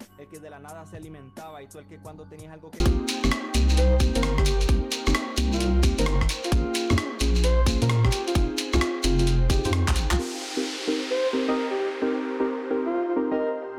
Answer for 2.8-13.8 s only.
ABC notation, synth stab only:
X:1
M:4/4
L:1/16
Q:"Swing 16ths" 1/4=131
K:Cphr
V:1 name="Synth stab"
[B,CEG]3 [B,CEG] z2 [B,CEG] z3 [B,CEG] [B,CEc] z4 | [B,CEG]3 [B,CEG] z2 [B,CEG] z3 [B,CEG] [B,CEc] z4 | [B,DFA]3 [B,DFA] z2 [B,DFA] z3 [B,DFA] [B,DFc] z4 | [CEFA]3 [CEFA] z2 [CEFA] z3 [CEFA] [CEFc] z4 |
[CEGB]3 [CEGB] z2 [CEGB] z3 [CEGB] [CEGe] z4 | [CEGB]3 [CEGB] z2 [CEGB] z3 [CEGB] [CEGe] z4 |]